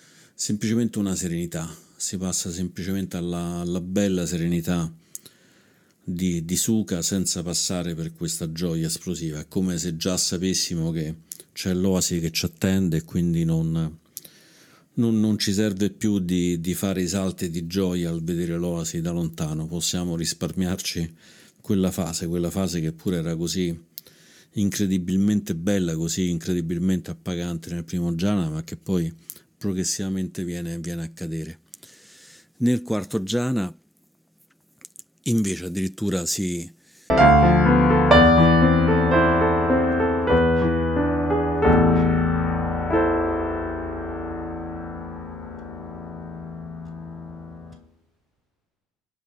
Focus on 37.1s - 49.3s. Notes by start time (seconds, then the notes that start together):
Already playing: C2 E3 C4 E4 A4 C5 D5 E5
37.18 D2 F5
37.42 F3
37.66 B3
37.90 A4
38.11 E2 D5
38.38 E3
38.62 C4
38.88 A4
39.11 E4 C5
39.41 A4
39.70 C4
40.00 A4
40.27 E2 B4
40.62 E3
40.96 D4
41.30 G#4
41.62 A1 E2 A4
42.91 E4 A4
42.95 C5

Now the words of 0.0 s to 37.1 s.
semplicemente una serenità, si passa semplicemente alla, alla bella serenità di, di Sukha senza passare per questa gioia esplosiva, è come se già sapessimo che c'è l'oasi che ci attende e quindi non, non, non ci serve più di, di, fare i salti di gioia al vedere l'oasi da lontano, possiamo risparmiarci quella fase, quella fase che pure era così incredibilmente bella, così incredibilmente appagante nel primo jhana, ma che poi progressivamente viene, viene a cadere. Nel quarto jhana invece addirittura si,